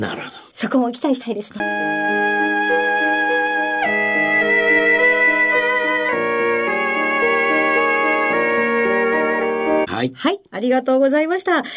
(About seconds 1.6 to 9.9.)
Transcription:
Already playing: grand piano G#2, violin G#5
1.79 grand piano D#3
2.08 grand piano G#3
2.39 grand piano D#4
2.69 grand piano B4
3.00 grand piano D#4
3.29 grand piano B4
3.56 grand piano D#4
3.83 grand piano G#2, cello G#4, violin E5
4.14 grand piano D#3
4.41 grand piano G#3, cello A#4
4.69 grand piano D#4
4.98 cello B4, grand piano B4
5.26 grand piano D#4
5.52 grand piano B4, violin D#5
5.83 grand piano D#4
6.08 grand piano A#1, cello A#4, violin C#5
6.39 grand piano A#2
6.67 grand piano G3, cello G#4
6.95 grand piano D#4
7.22 cello G4, grand piano A#4
7.49 grand piano D#4
7.75 cello G#4, grand piano A#4
8.03 grand piano D#4
8.29 grand piano A#1, cello A#4
8.57 grand piano A#2
8.84 grand piano G3
9.12 grand piano D#4
9.40 cello G4, grand piano A#4
9.66 grand piano D#4

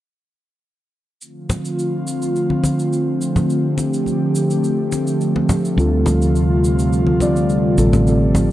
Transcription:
1.21 analog synth pad D3 F3 A3 C4 F4, cabasa
1.50 muted conga, low conga, cabasa
1.65 cabasa
1.79 cabasa
2.07 cabasa
2.22 cabasa
2.36 cabasa
2.50 high conga
2.64 high conga, cabasa
2.79 cabasa
2.93 cabasa
3.22 cabasa
3.36 muted conga, low conga, cabasa
3.49 analog synth pad G4, cabasa
3.78 muted conga, cabasa
3.94 cabasa
4.06 high conga, cabasa
4.35 cabasa
4.50 cabasa
4.64 cabasa
4.92 muted conga, cabasa
5.07 cabasa
5.21 cabasa
5.36 muted conga, high conga
5.49 muted conga, low conga, cabasa
5.65 cabasa
5.76 fretless electric bass D2, analog synth pad C3 G3 F4, synth keys D3 G3 C4 F4 A4, cabasa
6.06 muted conga, low conga, cabasa
6.22 cabasa
6.36 cabasa
6.65 cabasa
6.79 cabasa
6.93 cabasa
7.07 high conga
7.20 synth keys D3 G3 C4 F4 D5, high conga, cabasa
7.36 cabasa
7.50 cabasa
7.77 fretless electric bass A1, synth keys D3 G3 C4 F4 A4, cabasa
7.93 muted conga, low conga, cabasa
8.05 synth keys D3 G3 C4 F4 A4, analog synth pad G4, cabasa
8.35 muted conga, low conga, cabasa

